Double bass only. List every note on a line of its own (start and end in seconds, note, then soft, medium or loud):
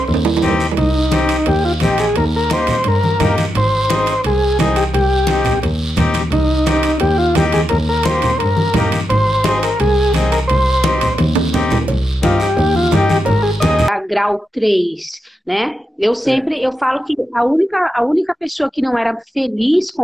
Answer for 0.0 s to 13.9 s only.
0.08 0.36 D#2 loud
0.44 0.71 D#2 medium
0.77 1.33 C2 loud
1.47 1.75 D#2 loud
1.81 2.09 A#1 medium
2.16 2.72 D#2 loud
2.85 3.13 G2 loud
3.20 3.48 G2 medium
3.55 4.11 G#1 loud
4.25 4.52 C2 medium
4.59 4.87 C2 medium
4.94 5.49 C2 loud
5.63 5.91 D#2 medium
5.98 6.25 D#2 medium
6.31 6.87 C2 loud
7.01 7.29 D#2 loud
7.35 7.64 D#2 medium
7.71 8.27 D#2 loud
8.41 8.69 G2 medium
8.76 9.04 G2 medium
9.10 9.66 G#1 loud
9.80 10.08 C2 loud
10.15 10.43 C2 medium
10.50 11.05 C2 loud
11.19 11.46 D#2 loud
11.53 11.81 D#2 medium
11.88 12.16 C2 loud
12.23 12.51 G2 medium
12.57 12.85 D#2 loud
12.92 13.20 G2 loud
13.27 13.55 G#1 loud
13.62 13.88 D#2 loud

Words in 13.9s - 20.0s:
grau 3, né? Eu sempre, eu falo que a única, a única pessoa que não era feliz com